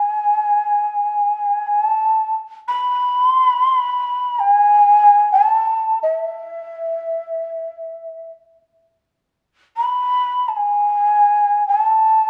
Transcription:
Already playing: G#5
1.67 G#5
1.84 A5
2.68 B5
3.28 C6
3.44 B5
3.62 C6
3.78 B5
4.39 G#5
5.32 G#5
5.44 A5
6.03 E5
9.77 B5
10.48 A5
10.56 G#5
11.67 G#5
11.79 A5

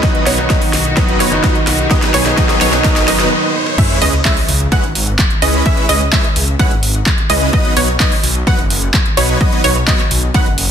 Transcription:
Already playing: B3, riser
0.02 D#3 F#3 B3 D#4 F#4 B4 D#5, kick, snare, closed hi-hat
0.15 closed hi-hat
0.26 B1 F#3 B3 D#4 B4 C#5, snare, open hi-hat
0.38 D#3 F#3 B3 D#4, closed hi-hat
0.50 F#3 B3 D#4 B4 D#5, kick, snare, closed hi-hat
0.62 open hi-hat
0.73 B1, snare, open hi-hat
0.85 closed hi-hat
0.96 D#3 F#3 B3 D#4 B4 D#5, kick, snare, closed hi-hat
1.09 F#1, closed hi-hat
1.20 F#1 F#3 B3 D#4 B4 C#5, snare, open hi-hat
1.31 D#3 F#3 B3 D#4, closed hi-hat
1.44 F#3 B3 D#4 B4 D#5, kick, snare, closed hi-hat
1.55 closed hi-hat
1.67 B1, snare, open hi-hat
1.79 closed hi-hat
1.90 D#3 F#3 B3 D#4 G#4 B4 D#5, kick, snare, closed hi-hat
2.02 snare, closed hi-hat
2.14 B1 F#3 B3 D#4 B4 C#5, snare, open hi-hat
2.25 D#3 F#3 B3 D#4, snare
2.37 D#3 F#3 B3 D#4 B4 D#5, kick, snare, closed hi-hat
2.49 snare, closed hi-hat
2.61 B1 F#3 B3 D#4 B4 C#5, snare, open hi-hat
2.72 D#3 F#3 B3 D#4, snare, closed hi-hat
2.84 D#3 F#3 B3 D#4 B4 D#5, kick, snare, closed hi-hat
2.96 F#1, snare, closed hi-hat
3.07 F#1 D#3 F#3 B3 D#4 B4 D#5, snare, open hi-hat
3.20 snare
3.31 high tom
3.43 high tom
3.66 mid tom
3.78 G#3 C#4 E4 B4 E5, kick, closed hi-hat, crash, sub drop
3.90 closed hi-hat
4.01 C#2 G#3 C#4 E4 B4 D#5, open hi-hat
4.13 closed hi-hat
4.25 G#3 C#4 E4 B4 E5, kick, clap, closed hi-hat
4.37 open hi-hat
4.48 C#2, open hi-hat
4.60 closed hi-hat
4.72 G#3 C#4 E4 B4 F#5, kick, closed hi-hat
4.83 G#1, closed hi-hat
4.95 G#1, open hi-hat
5.07 closed hi-hat
5.19 kick, clap, closed hi-hat
5.30 closed hi-hat
5.42 C#2 G#3 C#4 E4 B4 D#5, open hi-hat
5.54 closed hi-hat
5.65 G#3 C#4 E4 B4 E5, kick, closed hi-hat
5.77 closed hi-hat
5.89 C#2 G#3 C#4 E4 B4 D#5, open hi-hat
6.01 closed hi-hat
6.12 G#3 C#4 E4 B4 E5, kick, clap, closed hi-hat
6.24 closed hi-hat
6.36 C#2, open hi-hat
6.48 closed hi-hat
6.59 G#3 C#4 E4 B4 F#5, kick, closed hi-hat
6.71 G#1, closed hi-hat
6.83 G#1, open hi-hat
6.95 closed hi-hat
7.06 kick, clap, closed hi-hat
7.18 closed hi-hat
7.30 C#2 G#3 C#4 E4 B4 D#5, open hi-hat
7.41 closed hi-hat
7.53 F#3 B3 D#4 B4 D#5, kick, closed hi-hat
7.65 closed hi-hat
7.76 B1 F#3 B3 D#4 B4 C#5, open hi-hat
7.88 closed hi-hat
8.00 F#3 B3 D#4 B4 D#5, kick, clap, closed hi-hat
8.12 open hi-hat
8.23 B1, open hi-hat
8.35 closed hi-hat
8.47 F#3 B3 D#4 B4 F#5, kick, closed hi-hat
8.59 F#1, closed hi-hat
8.70 F#1, open hi-hat
8.82 closed hi-hat
8.94 kick, clap, closed hi-hat
9.06 closed hi-hat
9.17 B1 F#3 B3 D#4 B4 C#5, open hi-hat
9.41 F#3 B3 D#4 B4 D#5, kick, closed hi-hat
9.52 closed hi-hat
9.64 B1 F#3 B3 D#4 B4 C#5, open hi-hat
9.76 closed hi-hat
9.88 F#3 B3 D#4 B4 D#5, kick, clap, closed hi-hat
9.99 clap, closed hi-hat
10.11 B1, open hi-hat
10.23 closed hi-hat
10.34 F#3 B3 D#4 B4 F#5, kick, closed hi-hat
10.46 F#1, closed hi-hat
10.58 F#1, open hi-hat

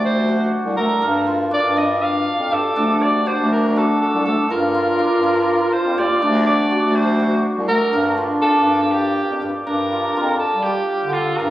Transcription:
Already playing: D2 D4 F#4 A#4
0.05 C5
0.28 F#4
0.65 C2
0.77 D2 A4 A#4
1.02 G2 A#4
1.27 F4
1.51 D4 D5
1.64 G2
1.76 D4 D#5
2.02 F5
2.39 F2
2.51 G2 G4 A4
2.76 D2 D4
3.01 F#4 D5
3.26 F#4 C5
3.39 D2
3.52 A#4
3.76 F#4 A4
4.01 A4
4.14 C2
4.25 D2 A4
4.50 G2 F4 A#4
4.75 F4
4.99 D4
5.12 G2
5.23 D4
5.73 C5
5.85 F2
5.98 D#2 G4 D5
6.21 D2 D4
6.46 F#4 D5
6.71 F#4
6.83 D2
6.95 C5
7.20 F#4
7.57 C2
7.68 D2 A4 A#4
7.92 G2 D4 A#4
8.17 F4
8.42 D4 A4
8.56 G2
8.67 D4
8.91 G4
9.30 F2
9.42 G2 G4
9.67 G2 D4 A#4
9.92 F4
10.17 F2 F4
10.39 A4
10.55 G3
10.63 G4
11.03 D3
11.13 F4 A4
11.37 G2 A#4

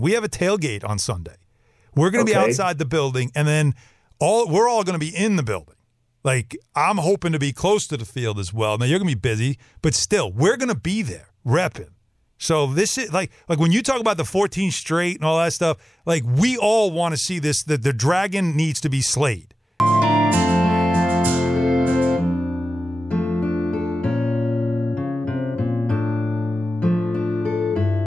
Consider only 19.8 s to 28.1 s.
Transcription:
Already playing: A2 D3 F3 A3 E4 D5 C6
19.86 shaker
20.02 D4 E4 A#5
20.32 F2 A3 C4 F4 C5 A5, shaker
20.48 shaker
20.64 A3
20.94 F3, shaker
21.09 shaker
21.25 C3, shaker
21.56 A4
21.87 C4, shaker
22.02 shaker
22.17 F2 D4
23.10 F3 A3
23.42 D4
23.73 A4
24.03 A#2 C#4
24.97 C#3
25.27 C3
25.58 A#2
25.89 A2 D4
26.82 F3 A3
27.14 D4
27.45 A4
27.75 G2 E4

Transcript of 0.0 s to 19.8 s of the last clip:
We have a tailgate on Sunday. We're going to be outside the building, and then all we're all going to be in the building. Like I'm hoping to be close to the field as well. Now you're to be busy, but still, we're to be there repping. So this is like like when you talk about the 14 straight and all that stuff, like we all want to see this that the dragon needs to be slayed.